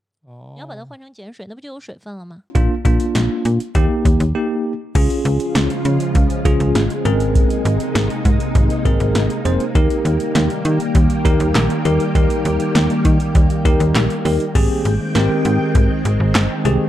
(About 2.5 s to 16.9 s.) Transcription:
<<
  \new Staff \with { instrumentName = "Tine electric piano" } { \time 4/4 \key aes \major \tempo 4 = 100 <bes d' f'>8 <bes d' f'>4~ <bes d' f'>16 r16 <bes ees' g'>4 <bes ees' g'>8 r8 | <des' f' aes'>4~ <des' f' aes'>16 r4 r16 <des' f' aes'>8 r8 <c' aes' bes'>8~ | <c' aes' bes'>4 r4. <c' aes' bes'>8 r8 <c' aes' c''>8 | <ees' g' bes'>4~ <ees' g' bes'>16 r4 r16 <ees' g' bes'>8 r8 <ees' g' bes'>8 |
<ees' g' bes'>4~ <ees' g' bes'>16 r4 r16 <ees' g' bes'>8 r8 <ees' g' bes'>8 | <c' g' aes'>8 r8 <c' g' bes'>4~ <c' g' bes'>16 r4 r16 <c' g' aes'>8 | }
  \new Staff \with { instrumentName = "String machine" } { \clef bass \time 4/4 \key aes \major << { r1 | <des f f'>2.~ <des f f'>8 <c ees'>8~ | <c ees'>1 | <ees g g'>1~ |
<ees g g'>1 | <ees aes g''>1 | } \\ { r1 | aes2.~ aes8 bes8~ | bes1~ | bes1~ |
bes1 | c'1 | } >> }
  \new Staff \with { instrumentName = "FM bass" } { \clef bass \time 4/4 \key aes \major bes,,16 r16 bes,,16 r16 bes,,16 r16 bes,16 r16 ees,16 r16 ees,16 ees,16 r4 | des,16 r16 des,16 r16 des,16 r16 des16 r16 des,16 r16 des,16 des,16 aes,,16 r16 aes,,8~ | aes,,16 r16 aes,,16 r16 aes,,16 r16 aes,16 r16 aes,,16 r16 aes,,16 aes,,16 aes,,16 r16 f,,16 r16 | ees,16 r16 ees,16 r16 ees,16 r16 ees16 r16 ees,16 r16 ees,16 ees,16 bes,,16 r16 ees,16 r16 |
ees,16 r16 ees,16 r16 ees,16 r16 ees16 r16 ees,16 r16 ees,16 ees,16 bes,,16 r16 ees,16 r16 | aes,,16 r16 aes,,16 r16 aes,,16 r16 aes,16 r16 aes,,16 r16 aes,,16 aes,,16 g,,16 r16 c,16 r16 | }
  \new DrumStaff \with { instrumentName = "Drums" } \drummode { \time 4/4 <hh bd>8 <hh bd>16 hh16 <hh sn>8 hh16 hh16 <hh bd>8 <hh bd>16 hh16 r4 | <cymc hh bd>16 hh16 hh16 hh16 <hh sn>16 hh16 hh16 hh16 <hh bd>16 hh16 <hh bd>16 hh16 <hh sn>16 hh16 hh16 hh16 | <hh bd>16 hh16 hh16 hh16 <hh sn>16 hh16 <hh bd>16 hh16 <hh bd>16 hh16 <hh bd>16 hh16 <hh sn>16 hh16 hh16 hh16 | <hh bd>16 hh16 hh16 hh16 <hh sn>16 hh16 hh16 hh16 <hh bd>16 hh16 <hh bd>16 hh16 <hc hh sn>16 hh16 hh16 hh16 |
<hh bd>16 hh16 hh16 hh16 <hh sn>16 hh16 <hh bd>16 hh16 <hh bd>16 hh16 <hh bd>16 hh16 <hc hh sn>16 hh16 hho16 hh16 | <cymc hh bd>8 hh8 <hh sn>8 hh8 <hh bd>8 hh8 <hc hh sn>8 hh8 | }
>>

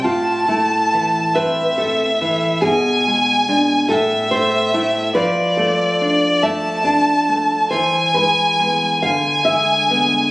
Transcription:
<<
  \new Staff \with { instrumentName = "Violin" } { \time 6/8 \key a \minor \tempo 4. = 47 a''4. e''4. | gis''4. e''4. | \key e \phrygian d''4. a''4. | gis''4. gis''4. | }
  \new Staff \with { instrumentName = "Nylon-string guitar" } { \time 6/8 \key a \minor << { f'8 e'4 b'8 a'4 | gis'4. a'8 c''4 | \key e \phrygian b'8 a'4 e''8 d''4 | c''8 b'4 f''8 e''4 | } \\ { a,8 a8 e8 c'8 a8 e8 | b,8 gis8 <gis d'>8 a,8 a8 <a e'>8 | f8 a8 d'8 a8 d'8 a8 | e8 gis8 <gis b>8 d8 gis8 <gis b>8 | } >> }
>>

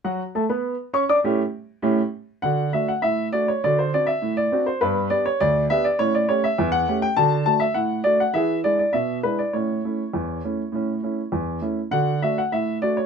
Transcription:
\new Staff \with { instrumentName = "Grand piano" } { \time 2/4 \key d \major \tempo 4 = 101 << { <fis fis' fis''>8 <a a' a''>16 <b b' b''>8. <cis' cis'' cis'''>16 <d' d'' d'''>16 | <a, a cis' g'>8 r8 <a, a cis' g'>8 r8 | fis''8 e''16 fis''16 e''8 d''16 cis''16 | d''16 c''16 d''16 e''8 d''8 c''16 |
b'8 d''16 cis''16 d''8 e''16 d''16 | cis''16 d''16 cis''16 e''8 fis''8 g''16 | a''8 a''16 e''16 fis''8 d''16 fis''16 | e''8 d''16 d''16 e''8 b'16 d''16 |
cis''2~ | cis''4 r4 | fis''8 e''16 fis''16 e''8 d''16 cis''16 | } \\ { r2 | r2 | <d fis'>8 <a d' fis'>8 a,8 <a d' fis'>8 | <d fis'>8 <c' d' fis'>8 a,8 <c' d' fis'>8 |
<g, b>8 <b d' g'>8 d,8 <b d' g'>8 | <a, cis'>8 <a cis' g'>8 e,8 <a cis' g'>8 | <d fis'>8 <a d' fis'>8 a,8 <a d' fis'>8 | <e gis'>8 <gis d' e'>8 b,8 <gis d' e'>8 |
<a, cis'>8 <a cis' e'>8 e,8 <a cis' e'>8 | <a, cis'>8 <a cis' e'>8 e,8 <a cis' e'>8 | <d fis'>8 <a d' fis'>8 a,8 <a d' fis'>8 | } >> }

